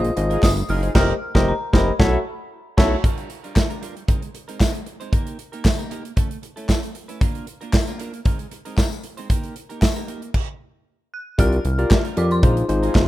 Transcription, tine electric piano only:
Already playing: F4 G#4 C5 D#5
0.16 F4 G#4 C5 D#5
0.82 C5 D#5
0.95 G4 A#4 C5 D#5
1.35 G4 A#4 C5 D#5
1.73 G4 A#4 C5 D#5
1.99 F#4 A4 C#5 E5
2.77 F#4 A4 C#5 E5
11.38 F4 G4 A#4 D5
11.78 F4 G4 A#4 D5
12.17 F4 G4 A#4 D5
12.43 D#4 F4 G#4 C5
12.68 D#4 F4 G#4 C5

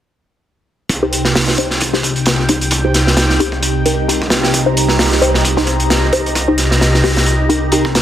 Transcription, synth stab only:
1.02 D#4 G4 C5
1.58 D#4 G4 C5
1.93 D#4 G4 C5
2.49 D#4 G4 C5
2.84 D#4 G4 C5
3.40 D#4 G4 C5
3.86 D#4 G4 A#4
4.08 D#4 G4 A#4
4.66 D#4 G4 C5
5.22 D#4 G4 C5
5.57 D#4 G4 C5
6.13 D#4 G4 C5
6.48 D#4 G4 C5
7.04 D#4 G4 C5
7.49 D#4 G4 A#4
7.72 D#4 G4 A#4

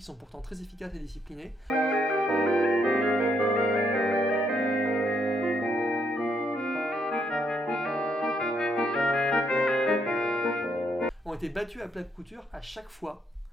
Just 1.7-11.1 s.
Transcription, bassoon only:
1.74 D#3
2.28 G2
2.84 G#2
3.39 G#2
3.94 G2
4.49 G#2
5.61 A#2
6.18 A#2
6.74 D#3
7.30 D3
7.86 D#3
8.40 A#2
8.95 C#3
9.50 C3
10.06 A#2
10.62 F2

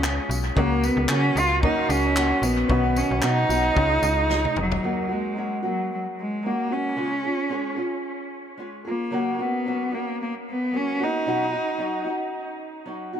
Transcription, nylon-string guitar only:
0.01 G#3 C#4 F4 G#4
0.55 C#3 F#3 A#3 C#4 F#4
1.08 F#3 A#3 C#4 F#4
1.62 C#3 F#3 A#3 C#4 F#4
2.15 F#3 A#3 C#4 F#4
2.68 B2 D#3 F#3 B3 C#4 F#4
3.21 F#3 B3 C#4 F#4
3.49 F#3 B3 C#4 F#4
3.74 C#3 G#3 C#4 F4 G#4
4.28 G#3 C#4 F4 G#4
4.83 F#2 C#3 F#3 A#3 C#4 F#4
5.09 F#3 A#3 C#4 F#4
5.35 F#3 A#3 C#4 F#4
5.63 F#3 A#3 C#4 F#4
6.43 F#3 A#3 C#4 F#4
6.70 F#3 A#3 C#4 F#4
6.96 C#3 G#3 C#4 F4 G#4
7.25 C#4 F4 G#4
7.49 G#3 C#4 F4 G#4
7.76 C#4 F4 G#4
8.57 G#3 C#4 F4 G#4
8.85 C#4 F4 G#4
9.11 C#3 F#3 A#3 C#4 F#4
9.39 A#3 C#4 F#4
9.65 F#3 A#3 C#4 F#4
9.91 A#3 C#4 F#4
10.71 F#3 A#3 C#4 F#4
11.00 A#3 C#4 F#4
11.26 B2 F#3 C#4 D#4 F#4
11.51 C#4 D#4 F#4
11.78 F#3 C#4 D#4 F#4
12.05 C#4 D#4 F#4
12.86 F#3 C#4 D#4 F#4
13.13 D#4 F#4

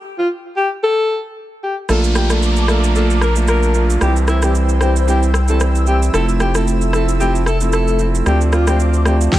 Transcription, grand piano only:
1.89 A3 A#3 D4 F4
2.30 A3 A#3 D4 F4
2.69 A3 A#3 D4 F4
2.95 A3 A#3 D4 F4
3.36 A3 A#3 D4 F4
3.75 A3 A#3 D4 F4
4.01 E3 G3 C4 E4
4.42 E3 G3 C4 E4
4.81 E3 G3 C4 E4
5.07 E3 G3 C4 E4
5.49 E3 G3 C4 E4
5.87 E3 G3 C4 E4
6.13 F3 A3 C4 E4
6.55 F3 A3 C4 E4
6.93 F3 A3 C4 E4
7.20 F3 A3 C4 E4
7.61 F3 A3 C4 E4
7.99 F3 A3 C4 E4
8.26 F3 A3 C4 D4
8.67 F3 A3 C4 D4
9.06 F3 A3 C4 D4

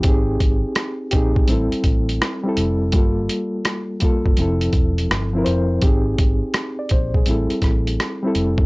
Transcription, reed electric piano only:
0.03 C4 D#4 G4
0.08 G#4
1.11 C4 D#4 G4
1.16 G#4
1.48 G3 C4 E4
1.52 A4
2.44 G3 C4 E4
2.49 A4
2.92 G3 A#3 F4
2.97 A4
4.00 G3 A#3 F4
4.04 A4
4.37 F3 C4 E4
4.42 A4
5.33 F3 C4 E4
5.38 A#4
5.44 C5
5.82 C4 D#4 G4
5.87 G#4
6.79 D5
6.92 C5
7.16 G#4
7.26 G3 C4 E4
7.31 A4
8.23 G3 C4 E4
8.28 A4

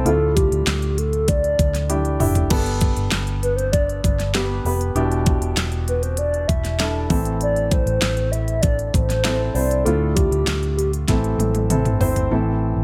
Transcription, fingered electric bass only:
0.05 D2
0.51 D2
0.67 D2
1.59 D2
2.20 F1
2.51 G1
2.97 G1
3.12 G1
4.04 G1
4.64 F1
4.95 E1
5.41 E1
5.57 E1
6.49 E1
7.10 A1
7.86 A1
8.02 A1
8.94 A1
9.54 C2
9.86 D2
10.31 D2
10.47 D2
11.08 A1
11.38 A1
12.00 G1
12.31 A1
12.76 A1

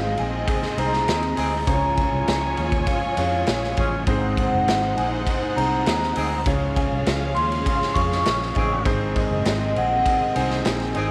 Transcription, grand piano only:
Already playing: G#2 C4 D#4 G#4 C5
0.78 C4 D#4 G#4 C5
1.67 C#3 C#4 F4 G#4 C5
1.74 C#5
3.18 C#4 F4 G#4 C#5
4.07 G#2 C4 D#4 G#4 C5
5.57 C4 D#4 G#4 C5
6.47 C#3 C#4 F4 G#4 C#5
7.95 C#4 F4 G#4 C#5
8.85 G#2 C4 D#4 G#4 C5
10.35 C4 D#4 G#4 C5

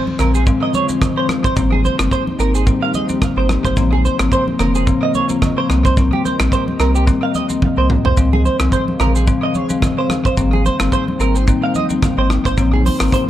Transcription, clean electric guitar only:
0.20 A#4
0.35 G#4
0.63 D#5
0.75 C#5
1.17 C5
1.45 C5
1.72 G#4
1.85 C5
2.12 C5
2.40 A#4
2.55 G#4
2.83 F5
2.95 D#5
3.38 C5
3.65 C5
3.93 G#4
4.05 C5
4.33 C5
4.60 A#4
4.75 G#4
5.03 D#5
5.15 C#5
5.58 C5
5.85 C5
6.13 G4
6.25 C5
6.53 C5
6.80 A#4
6.95 G4
7.23 F5
7.36 D#5
7.78 C5
8.06 C5
8.33 G#4
8.45 C5
8.73 C5
9.01 A#4
9.16 G#4
9.43 D#5
9.56 C#5
9.98 C5
10.26 C5
10.53 G#4
10.66 C5
10.93 C5
11.21 A#4
11.36 G#4
11.64 F5
11.76 D#5
12.19 C5
12.46 C5
12.74 G#4
12.86 C5
13.14 C5

